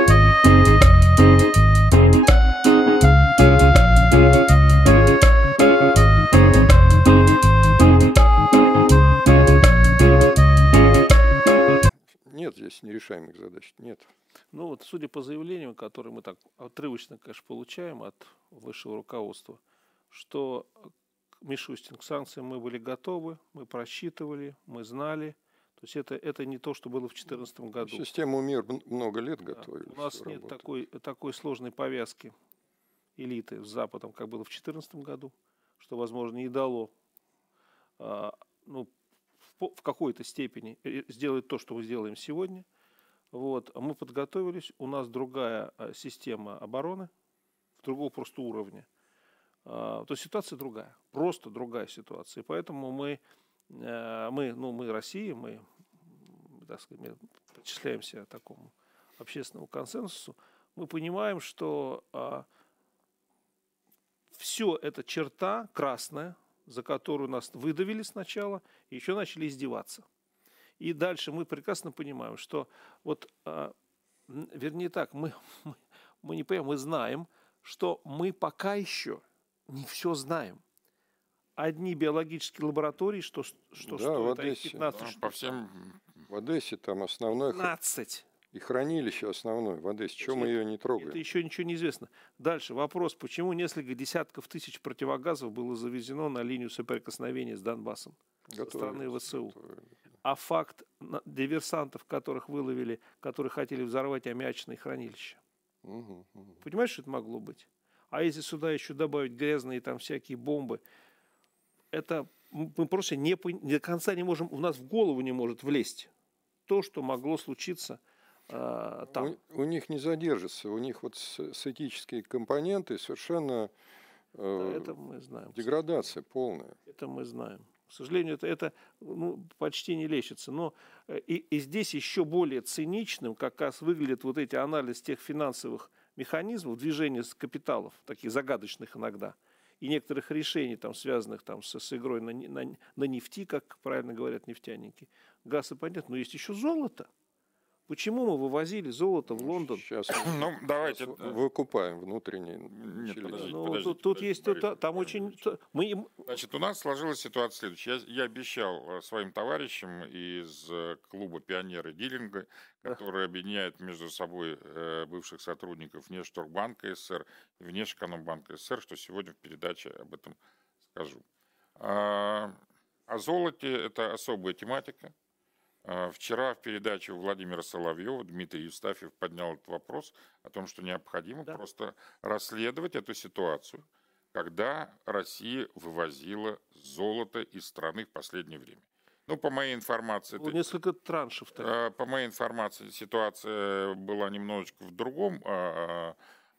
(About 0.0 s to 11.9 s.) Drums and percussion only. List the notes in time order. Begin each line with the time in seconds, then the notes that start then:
0.08 closed hi-hat
0.44 closed hi-hat
0.65 closed hi-hat
0.81 kick, cross-stick, closed hi-hat
1.02 closed hi-hat
1.17 closed hi-hat
1.39 closed hi-hat
1.54 closed hi-hat
1.75 closed hi-hat
1.92 closed hi-hat
2.13 closed hi-hat
2.27 kick, cross-stick, closed hi-hat
2.64 closed hi-hat
3.01 closed hi-hat
3.38 closed hi-hat
3.59 closed hi-hat
3.75 kick, cross-stick, closed hi-hat
3.96 closed hi-hat
4.12 closed hi-hat
4.33 closed hi-hat
4.48 closed hi-hat
4.70 closed hi-hat
4.86 closed hi-hat
5.07 closed hi-hat
5.22 kick, cross-stick, closed hi-hat
5.59 cross-stick, closed hi-hat
5.96 closed hi-hat
6.33 closed hi-hat
6.54 closed hi-hat
6.69 kick, cross-stick, closed hi-hat
6.90 closed hi-hat
7.05 closed hi-hat
7.27 closed hi-hat
7.43 closed hi-hat
7.63 closed hi-hat
7.80 closed hi-hat
8.01 closed hi-hat
8.16 kick, cross-stick, closed hi-hat
8.53 cross-stick, closed hi-hat
8.89 closed hi-hat
9.26 closed hi-hat
9.47 closed hi-hat
9.63 kick, cross-stick, closed hi-hat
9.84 closed hi-hat
9.99 closed hi-hat
10.21 closed hi-hat
10.36 closed hi-hat
10.57 closed hi-hat
10.74 closed hi-hat
10.94 closed hi-hat
11.10 kick, cross-stick, closed hi-hat
11.47 cross-stick, closed hi-hat
11.83 closed hi-hat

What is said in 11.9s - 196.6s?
нет здесь нерешаемых задач, нет. Ну вот, судя по заявлениям, которые мы так отрывочно, конечно, получаем от высшего руководства, что Мишустин, к санкциям мы были готовы, мы просчитывали, мы знали. То есть это, это не то, что было в 2014 году. Систему МИР много лет готовили. Да. У нас нет такой, такой сложной повязки элиты с Западом, как было в 2014 году, что, возможно, и дало а, ну, в, в какой-то степени э, сделать то, что мы сделаем сегодня. Вот. Мы подготовились, у нас другая а, система обороны, другого просто уровня. А, то ситуация другая, просто другая ситуация. И поэтому мы, мы, ну, мы Россия, мы, так сказать, причисляемся к такому общественному консенсусу, мы понимаем, что а, все это черта красная, за которую нас выдавили сначала, и еще начали издеваться. И дальше мы прекрасно понимаем, что вот, а, вернее так, мы, мы, мы не понимаем, мы знаем, что мы пока еще не все знаем. Одни биологические лаборатории, что, что да, стоит, в Одессе. 15 Да, штук. по всем В Одессе там основное 15. и хранилище основное в Одессе. Чего мы ее не трогаем? Это еще ничего не известно. Дальше вопрос, почему несколько десятков тысяч противогазов было завезено на линию соприкосновения с Донбассом со стороны ВСУ. А факт диверсантов, которых выловили, которые хотели взорвать аммиачные хранилища. Мгм, мгм. Понимаешь, что это могло быть? А если сюда еще добавить грязные там всякие бомбы, это мы просто не, до конца не можем, у нас в голову не может влезть то, что могло случиться э, там. У, у них не задержится, у них вот с, с этические компоненты совершенно Да, э, это мы знаем. деградация полная. Это мы знаем. К сожалению, это, это ну, почти не лечится. Но э, и, и здесь еще более циничным как раз выглядит вот эти анализ тех финансовых механизмов движения капиталов, таких загадочных иногда, и некоторых решений, там, связанных там, с, с игрой на, на, на нефти, как правильно говорят нефтяники. Газ и понятно, но есть еще золото. Почему мы вывозили золото в Лондон? Сейчас Ну, давайте. выкупаем внутренние Нет, подождите, Ну, подождите, тут, тут подождите, есть, Борис там очень... Мы, Значит, у нас сложилась ситуация следующая. Я, я обещал э, своим товарищам из э, клуба «Пионеры Дилинга», который объединяет между собой э, бывших сотрудников Внешторгбанка СССР и Внешэкономбанка СССР, что сегодня в передаче об этом скажу. А, О золоте– это особая тематика. А, Вчера в передаче у Владимира Соловьева Дмитрий Евстафьев поднял этот вопрос о том, что необходимо Да. просто расследовать эту ситуацию, когда Россия вывозила золото из страны в последнее время. Ну, по моей информации, было это- несколько траншев. так. По моей информации, ситуация была немножечко в другом а,